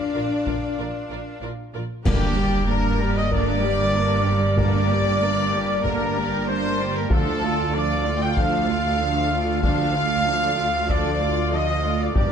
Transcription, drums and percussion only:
0.47 taiko
2.06 concert bass drum, taiko, crash
3.32 taiko
4.58 taiko
5.84 taiko
7.10 taiko
8.37 taiko
9.63 taiko
10.89 taiko
12.16 taiko

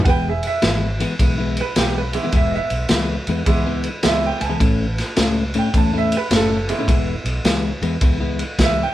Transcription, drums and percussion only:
0.05 kick, ride
0.43 ride
0.62 snare, ride
1.00 ride
1.19 kick, ride
1.57 ride
1.76 snare, ride
2.13 ride
2.32 kick, ride
2.70 ride
2.89 snare, ride
3.27 ride
3.46 kick, ride
3.84 ride
4.03 snare, ride
4.41 ride
4.60 kick, ride
4.98 snare, ride
5.16 snare, ride
5.54 ride
5.74 kick, ride
6.12 ride
6.31 snare, ride
6.69 ride
6.88 kick, ride
7.26 ride
7.45 snare, ride
7.82 ride
8.01 kick, ride
8.39 ride
8.59 kick, snare, ride

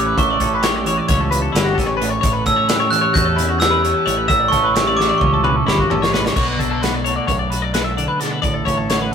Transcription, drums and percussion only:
0.18 kick, closed hi-hat
0.40 kick, closed hi-hat
0.63 snare, closed hi-hat
0.86 closed hi-hat
1.08 kick, snare, closed hi-hat
1.32 closed hi-hat
1.55 snare, closed hi-hat
1.78 kick, snare, closed hi-hat
2.02 closed hi-hat
2.23 kick, closed hi-hat
2.46 kick, closed hi-hat
2.69 snare, closed hi-hat
2.92 closed hi-hat
3.15 kick, closed hi-hat
3.38 closed hi-hat
3.61 snare, closed hi-hat
3.85 closed hi-hat
4.07 closed hi-hat
4.30 kick, closed hi-hat
4.53 kick, closed hi-hat
4.76 snare, closed hi-hat
5.00 snare
5.21 kick, high tom
5.44 mid tom
5.68 snare
5.79 kick
5.91 mid tom
6.03 snare
6.14 snare
6.26 snare
6.36 kick, crash
6.59 kick, closed hi-hat
6.83 snare, closed hi-hat
7.06 closed hi-hat
7.28 kick, closed hi-hat
7.52 closed hi-hat
7.74 snare, closed hi-hat
7.98 closed hi-hat
8.21 snare, closed hi-hat
8.43 kick, closed hi-hat
8.67 kick, closed hi-hat
8.90 snare, closed hi-hat

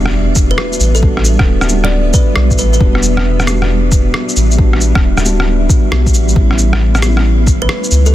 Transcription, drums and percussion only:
0.06 cross-stick
0.35 kick, shaker
0.58 cross-stick
0.73 shaker
0.80 shaker
0.95 shaker
1.03 kick
1.17 cross-stick
1.24 shaker
1.39 kick, cross-stick
1.61 cross-stick, shaker
1.69 shaker
1.84 cross-stick
2.13 kick, shaker
2.36 cross-stick
2.51 kick, shaker
2.58 shaker
2.73 shaker
2.81 kick
2.95 cross-stick
3.03 shaker
3.17 cross-stick
3.40 cross-stick, shaker
3.47 cross-stick, shaker
3.62 cross-stick
3.92 kick, shaker
4.14 cross-stick
4.29 shaker
4.36 shaker
4.51 shaker
4.58 kick
4.73 cross-stick
4.81 shaker
4.95 kick, cross-stick
5.17 cross-stick, shaker
5.25 shaker
5.40 cross-stick
5.69 kick, shaker
5.92 cross-stick
6.06 kick, shaker
6.14 shaker
6.28 shaker
6.36 kick
6.51 cross-stick
6.58 shaker
6.73 cross-stick
6.95 cross-stick, shaker
7.02 cross-stick, shaker
7.17 cross-stick
7.47 kick, shaker
7.69 cross-stick
7.84 shaker
7.91 shaker
8.06 shaker

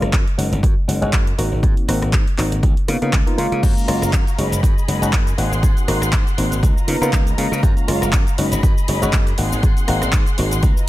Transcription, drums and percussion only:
0.02 cross-stick, closed hi-hat
0.13 kick, clap, closed hi-hat
0.28 closed hi-hat
0.39 open hi-hat
0.53 closed hi-hat
0.63 kick, closed hi-hat
0.89 open hi-hat
1.02 closed hi-hat
1.13 kick, clap, closed hi-hat
1.27 closed hi-hat
1.39 open hi-hat
1.63 kick, closed hi-hat
1.77 closed hi-hat
1.89 cross-stick, open hi-hat
2.02 cross-stick, closed hi-hat
2.13 kick, clap, closed hi-hat
2.28 closed hi-hat
2.38 clap, open hi-hat
2.52 closed hi-hat
2.63 kick, closed hi-hat
2.77 closed hi-hat
2.88 cross-stick, open hi-hat
3.02 closed hi-hat
3.13 kick, clap, closed hi-hat
3.27 closed hi-hat
3.38 open hi-hat
3.52 closed hi-hat
3.63 kick, closed hi-hat, crash, shaker
3.77 closed hi-hat, shaker
3.88 cross-stick, open hi-hat
4.02 cross-stick, closed hi-hat, shaker
4.13 kick, clap, closed hi-hat, shaker
4.27 closed hi-hat, shaker
4.39 open hi-hat
4.52 closed hi-hat, shaker
4.63 kick, closed hi-hat, shaker
4.78 shaker
4.88 open hi-hat
5.02 closed hi-hat, shaker
5.13 kick, clap, closed hi-hat, shaker
5.27 closed hi-hat, shaker
5.38 open hi-hat
5.53 shaker
5.63 kick, closed hi-hat, shaker
5.77 closed hi-hat, shaker
5.88 cross-stick, open hi-hat
6.02 cross-stick, closed hi-hat, shaker
6.13 kick, clap, closed hi-hat, shaker
6.27 closed hi-hat, shaker
6.38 open hi-hat
6.52 closed hi-hat, shaker
6.63 kick, closed hi-hat, shaker
6.78 shaker
6.88 open hi-hat
7.02 closed hi-hat, shaker
7.13 kick, clap, closed hi-hat, shaker
7.27 closed hi-hat, shaker
7.38 open hi-hat
7.53 shaker
7.63 kick, closed hi-hat, shaker
7.77 closed hi-hat, shaker
7.88 cross-stick, open hi-hat
8.02 cross-stick, closed hi-hat, shaker
8.13 kick, clap, closed hi-hat, shaker
8.27 closed hi-hat, shaker
8.38 open hi-hat
8.52 closed hi-hat, shaker
8.63 kick, closed hi-hat, shaker
8.78 shaker
8.88 open hi-hat
9.02 closed hi-hat, shaker
9.13 kick, clap, closed hi-hat, shaker
9.27 closed hi-hat, shaker
9.38 open hi-hat
9.53 shaker
9.63 kick, closed hi-hat, shaker
9.77 closed hi-hat, shaker
9.88 cross-stick, open hi-hat
10.02 cross-stick, closed hi-hat, shaker
10.13 kick, clap, closed hi-hat, shaker
10.26 closed hi-hat, shaker
10.38 open hi-hat
10.52 closed hi-hat, shaker
10.63 kick, closed hi-hat, shaker
10.77 shaker

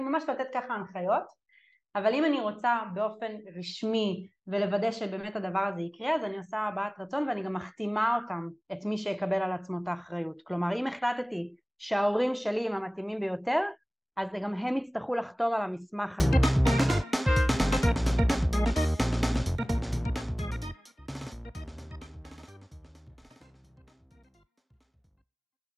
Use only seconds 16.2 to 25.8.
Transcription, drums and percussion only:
16.20 closed hi-hat, high conga, low conga
16.33 kick
16.43 snare, closed hi-hat
16.56 kick
16.67 snare, closed hi-hat, high conga
16.80 snare, closed hi-hat
16.90 snare, closed hi-hat
17.13 snare, closed hi-hat
17.26 kick
17.36 kick, closed hi-hat
17.49 snare, closed hi-hat, low conga
17.60 snare, closed hi-hat
17.72 snare, closed hi-hat
17.83 kick, closed hi-hat, high conga
17.96 snare
18.06 snare, closed hi-hat, low conga
18.19 kick
18.30 snare, closed hi-hat
18.43 kick
18.53 closed hi-hat
18.66 snare
18.76 open hi-hat
19.00 snare, closed hi-hat
19.13 snare
19.23 snare, closed hi-hat
19.34 snare, low conga
19.46 closed hi-hat
19.58 low conga
19.69 kick, closed hi-hat, high conga
19.82 snare
19.92 closed hi-hat, high conga, low conga
20.05 kick
20.16 snare, closed hi-hat
20.29 kick
20.38 kick, closed hi-hat, high conga
20.52 closed hi-hat
20.62 closed hi-hat
20.85 closed hi-hat
21.08 snare, closed hi-hat
21.15 snare, closed hi-hat
21.21 snare, closed hi-hat, low conga
21.27 snare, closed hi-hat
21.32 closed hi-hat
21.55 kick, closed hi-hat, high conga
21.68 snare
21.78 snare, closed hi-hat, low conga
21.91 kick
22.02 snare, closed hi-hat
22.14 kick
22.25 snare, closed hi-hat
22.31 snare, closed hi-hat
22.38 snare, closed hi-hat
22.43 snare, closed hi-hat
22.48 closed hi-hat
22.61 snare
22.71 kick, closed hi-hat
22.84 snare
22.95 snare, closed hi-hat
23.06 kick, low conga
23.18 snare, closed hi-hat
23.25 snare, closed hi-hat
23.30 snare, closed hi-hat, low conga
23.36 snare, closed hi-hat
23.40 snare, closed hi-hat, high conga
23.54 snare
23.64 closed hi-hat, high conga, low conga
23.77 kick
23.88 snare, closed hi-hat
24.00 kick
24.11 kick, closed hi-hat, high conga
24.23 closed hi-hat
24.34 closed hi-hat
24.57 snare, closed hi-hat
24.70 kick, low conga
24.80 snare, closed hi-hat
24.94 kick, low conga
25.04 kick, closed hi-hat

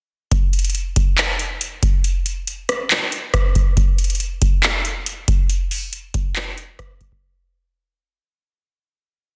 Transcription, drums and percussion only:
0.32 kick, closed hi-hat
0.53 closed hi-hat
0.59 closed hi-hat
0.65 closed hi-hat
0.70 closed hi-hat
0.75 closed hi-hat
0.96 kick, closed hi-hat
1.18 clap, closed hi-hat
1.39 closed hi-hat
1.61 closed hi-hat
1.83 kick, closed hi-hat
2.04 closed hi-hat
2.26 closed hi-hat
2.47 closed hi-hat
2.69 cross-stick, closed hi-hat
2.90 clap, closed hi-hat
3.12 closed hi-hat
3.34 kick, cross-stick, closed hi-hat
3.55 kick, closed hi-hat
3.77 kick, closed hi-hat
3.98 closed hi-hat
4.04 closed hi-hat
4.10 closed hi-hat
4.15 closed hi-hat
4.20 closed hi-hat
4.42 kick, closed hi-hat
4.63 clap, closed hi-hat
4.85 closed hi-hat
5.06 closed hi-hat
5.28 kick, closed hi-hat
5.50 closed hi-hat
5.71 open hi-hat
5.93 closed hi-hat
6.14 kick, closed hi-hat
6.36 clap, closed hi-hat
6.58 closed hi-hat
6.79 kick, cross-stick, closed hi-hat
7.01 kick, closed hi-hat
7.12 kick

